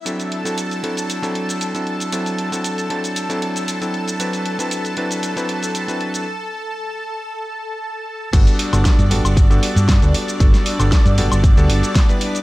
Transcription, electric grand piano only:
\new Staff \with { instrumentName = "Electric grand piano" } { \time 4/4 \key g \major \tempo 4 = 116 <fis c' d' e' a'>8. <fis c' d' e' a'>8. <fis c' d' e' a'>8. <fis c' d' e' a'>4 <fis c' d' e' a'>8. | <fis c' d' e' a'>8. <fis c' d' e' a'>8. <fis c' d' e' a'>8. <fis c' d' e' a'>4 <fis c' d' e' a'>8. | <fis c' d' e' b'>8. <fis c' d' e' b'>8. <fis c' d' e' b'>8. <fis c' d' e' b'>4 <fis c' d' e' b'>8. | r1 |
<g b d' fis' a'>8. <g b d' fis' a'>8. <g b d' fis' a'>8. <g b d' fis' a'>4 <g b d' fis' a'>8. | <g b d' fis' a'>8. <g b d' fis' a'>8. <g b d' fis' a'>8. <g b d' fis' a'>4 <g b d' e' b'>8. | }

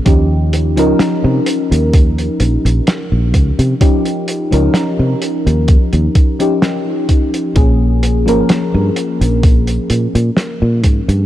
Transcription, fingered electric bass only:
\new Staff \with { instrumentName = "Fingered electric bass" } { \clef bass \time 4/4 \key ees \mixolydian \tempo 4 = 64 ees,8. des,16 r16 c16 r16 ees,8 r16 bes,,16 bes,,16 r16 bes,,16 des,16 c16 | r8. des,16 r16 c16 r16 ees,16 r16 ees,16 r4. | bes,,8. aes,,16 r16 g,16 r16 bes,,8 r16 bes,16 bes,16 r16 bes,16 aes,16 g,16 | }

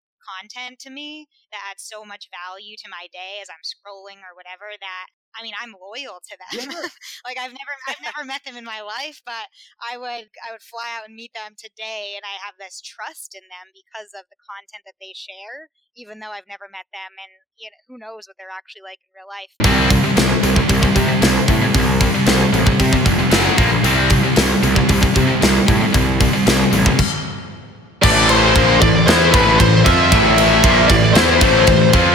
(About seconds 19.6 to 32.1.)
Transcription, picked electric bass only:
\new Staff \with { instrumentName = "Picked electric bass" } { \clef bass \time 4/4 \key a \minor \tempo 4 = 114 c,4 c,8 c,8 c,8 c8 c,8 a,8 | c,4 c,8 a,,8 c8 f,,8 fis,,8 bes,,8 | c,4 c,8 c,8 c,8 c8 c,8 a,8 | c,4 c,8 a,,8 r2 |
a,,4 bes,,8 a,,8 e,8 a,,8 a,,8 f,8 | a,,4 bes,,8 a,,8 e,8 a,,8 a,,8 f,8 | }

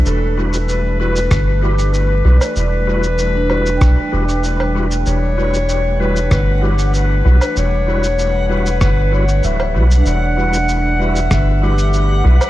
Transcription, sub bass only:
\new Staff \with { instrumentName = "Sub bass" } { \clef bass \time 4/4 \key e \dorian \tempo 4 = 96 e,,2 g,,4. b,,8 | e,,2 b,,8 e,,4. | e,,2 g,,4. b,,8 | e,,2 g,,4 d,,8 b,,8 |
e,,2 g,,4. b,,8 | }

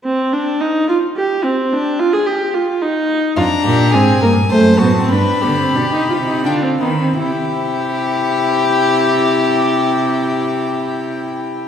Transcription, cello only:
\new Staff \with { instrumentName = "Cello" } { \clef bass \time 3/4 \key g \phrygian \tempo 4 = 97 r2. | r2. | f,8 bes,8 aes,8 g,8 fis,8 a,8 | g,8 d8 b,8 c8 d8 ees8 |
c2.~ | c2. | }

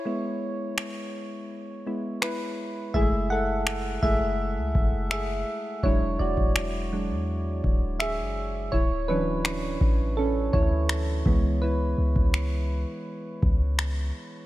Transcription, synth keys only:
\new Staff \with { instrumentName = "Synth keys" } { \time 4/4 \key cis \phrygian \tempo 4 = 83 << { <e' cis''>4 r2 <e' b'>4 | <gis' e''>8 <a' fis''>4 <gis' e''>4. <gis' e''>4 | <e' cis''>8 <fis' d''>2 r8 <gis' e''>4 | <e' cis''>8 <d' b'>4. <cis' a'>8 <e' cis''>4. |
<e' b'>2. r4 | } \\ { <gis b e'>4. r4 <gis b e'>8 r4 | <gis a e'>8 r4 <gis a e'>8 r2 | <fis gis d'>8 r4 <fis gis d'>8 r2 | r8 <e fis cis'>4. r4. <e gis b>8~ |
<e gis b>2.~ <e gis b>8 r8 | } >> }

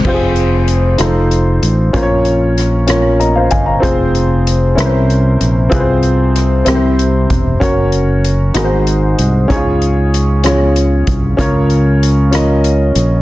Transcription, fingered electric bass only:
\new Staff \with { instrumentName = "Fingered electric bass" } { \clef bass \time 6/8 \key f \minor \tempo 4. = 64 f,,4. f,,4 a,,8 | r2 r8 g,,8 | f,,4. c,4 bes,,8 | c,4. c,4 e,,8 |
ges,,4. aes,,4 c,8 | des,2~ des,8 c,8 | des,2~ des,8 bes,,8 | }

